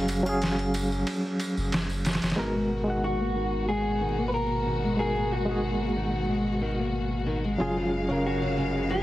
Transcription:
Already playing: F#1 F#3 C#4 F#4 G#4 F5
0.08 ride, tambourine
0.23 F#3 C#4 F5, ride, tambourine, triangle
0.29 G#4
0.42 snare, ride, tambourine
0.58 ride, tambourine
0.74 ride, tambourine
0.92 tambourine
1.07 ride, tambourine
1.40 ride, tambourine
1.57 F#1, tambourine
1.72 F#1, snare, ride, tambourine
1.89 tambourine
2.05 snare, ride, tambourine
2.13 snare, ride
2.22 F#1, snare, ride, tambourine
2.30 snare, ride
2.36 G#1 B2 D#3 G#3 B3 F#4 A#4
2.55 G#3
2.84 D#3 G#3 F#4
2.90 F#5
3.04 F#4
3.20 A#3
3.35 D#3
3.68 G#3 G#4
4.01 D#3
4.18 A#3
4.28 B4
4.34 A#4
4.66 D#3
4.84 G#3
4.97 D#3 G#3 F#4 G#4 A#4
5.16 G#3
5.32 F#4
5.45 D#3 G#3 F#4
5.51 G#4
5.81 A#3
5.96 D#3
6.29 G#3
6.62 D#3
6.79 A#3
7.26 D#3
7.44 G#3
7.58 F#1 C#3 F#3 G#3 C#4 F4 G#4 F5
7.77 F3
8.08 C#3 C#4 A#4 F5
8.27 F#4
8.42 F#3
8.57 C#3
8.90 F3 G#4

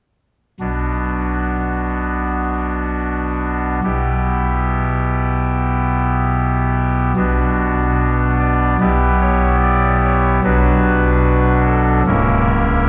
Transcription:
0.60 B1 B2 B3 D4 F#4
3.84 B1 B2 B3 E4 G4
7.17 B1 B2 B3 D4 F#4
8.39 D5
8.81 B1 B2 B3 E4 G4 B4
9.22 C#5
9.62 D5
10.04 C#5
10.44 B1 B2 F#3 D4 F#4 B4
11.67 A4
12.07 C#1 C#2 A#3 C#4 E4 A#4

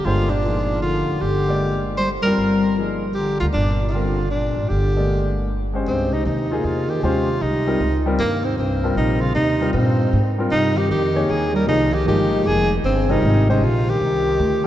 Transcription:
0.04 G1 D3 G#3 D4 F4 G4 C5
0.29 A#2 D4
0.44 D#3 F3 A#3 G#4
0.81 D3 F4
1.08 F1
1.20 G1 D3 G4
1.48 G#3 A#3 D5 D#5
1.97 G3 C5
2.22 F#1 G3 C4 F4 A#4
2.27 A#4
2.37 G1
2.77 F3 A#3 D#4 G#4
3.14 D3 G4
3.40 D2 D3 F4
3.53 G1 A#2 D4
3.88 C3 D#4 F4
3.92 D3 G3 C4 F4 A#4
4.31 A#2 D4
4.56 G#1
4.69 G1 D3 G4
4.96 G#3 A#3 D5 D#5
5.73 G#3 C#4 G4 C5
5.87 C2 G2 C4
6.12 C3 D#4
6.25 D#2 C3 D#4
6.51 A#3 D#4 F4 G#4
6.64 E2 C3 F4
6.89 D#3 G4
7.02 D#2 C3 G#3 C#4 F4 G4 C5
7.40 C2 C3 D#4
7.67 G3 C4 F4 A#4
7.80 C#2
8.06 G3 C4 F4 A#4
8.19 D#2 G2 A#3
8.44 G#2 C4
8.57 C2 G2 C4
8.84 G3 C4 F4 A#4
8.95 A#1 C3 D#4
9.20 C#3 F4
9.34 D#2 C3 D#4
9.61 G3 C4 F4 A#4
9.73 G2 A#2 C4
10.13 G#2
10.38 G3 C4 F4 A#4
10.50 G2 C3 D#4
10.75 D#3 G4
10.89 F2 D#3 G4
11.15 A#3 D#4 G#4 C#5
11.28 D#2 D#3 G#4
11.54 G3 A#4
11.67 C2 C3 F3 A#3 D#4 G#4
11.92 D#3 G4
12.05 G1 D#3 F3 G#3 A#3 D#4 G4
12.45 F1 D#3 G#4
12.84 G1 G2 C4
13.09 C3 G3 C4 D#4 F4 A#4
13.22 G#1
13.49 C3 G#3 C#4 D#4 G4 C5
13.61 A#1 C3 F4
13.89 D#3 G4
14.00 C2
14.39 D2

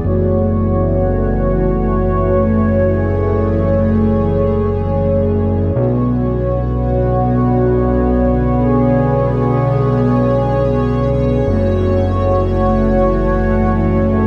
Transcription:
0.05 F#1 E3 A3 F#4 C#5
2.91 G#4
5.76 B1 D3 B3 F#4 C#5
8.62 G#4
11.47 F#1 E3 A3 F#4

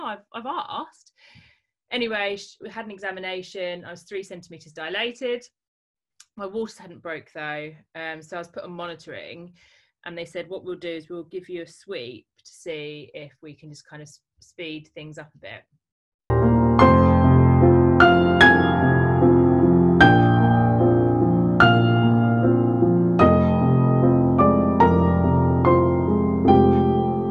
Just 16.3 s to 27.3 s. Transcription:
Already playing: D#2 A#2 A#3 D#4 G4 A#4 C5 A#5 C6
16.42 A#3
16.79 F1 F2 C5 C6
17.24 C3
17.61 C4 F4
18.00 F3 F5 F6
18.41 F2 G#5 G#6
18.82 C3
19.21 C4 F4
19.63 F3
20.01 A#1 A#2 G5 G6
20.40 A#3
20.80 C4 F4
21.21 F3
21.60 A#2 F5 F6
22.02 A#3
22.43 C4 F4
22.82 F3
23.19 F1 F2 D#5 D#6
23.61 C3
24.02 C4 F4
24.38 G#3 D5 D6
24.80 F2 A#4 A#5
25.24 C3
25.65 C4 F4 C5 C6
26.08 G#3
26.44 F2 G#3 C4 G5
26.48 F1 F4 G4

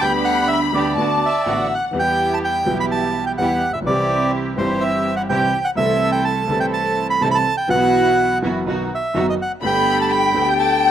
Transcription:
0.00 D2 D3 G3 B3 D4 G4 G5 B5
0.25 F#5
0.48 E5
0.72 D2 D3 G3 B3 D4 G4 D5
0.96 D2 D3 A3 B3 D4 F#4 A5
1.26 E5
1.45 A1 A2 D3 A3 B3 D4 F#4 F#5
1.75 F#5
1.93 E2 E3 G3 B3 E4 G4
1.99 G5
2.34 A5
2.44 G5
2.65 B1 B2 E3 G3 B3 E4 G4
2.69 G4
2.80 B5
2.91 A5
3.27 G5
3.38 E2 E3 G3 B3 E4 G4 F#5
3.70 A1 E5
3.75 A#1
3.82 B1 E3 G3
3.87 C2 C3 C4 E4 G4 D5
4.56 G1 G2 E3 G3 C4 E4 G4 C5
4.81 E5
5.16 F#5
5.29 C2 C3 E3 G3 C4 E4 G4 G5
5.65 F#5
5.77 C2 C3 E3 A3 C4 E4 A4 E5
6.12 G5
6.25 A5
6.48 C2 C3 E3 A3 C4 E4 A4
6.60 G5
6.73 A5
7.10 B5
7.21 C2 C3 E3 A3 C4 E4 A4 A5
7.31 A5 B5
7.57 G5
7.67 B1 B2 E3 F#3 B3 E4 F#4 F#5
8.42 F#1 F#2 E3 F#3 B3 E4 F#4
8.66 B1 B2 D#3 F#3 B3 D#4 F#4
8.95 E5
9.14 F#1 F#2 D#3 F#3 B3 D#4 F#4
9.30 D#5
9.42 F#5
9.62 G1 G2 D3 A3 B3 G4 A4 B5
9.66 G5
10.01 A5
10.09 G5 B5
10.33 D2 D3 A3 B3 G4 A4
10.50 G5
10.59 A5

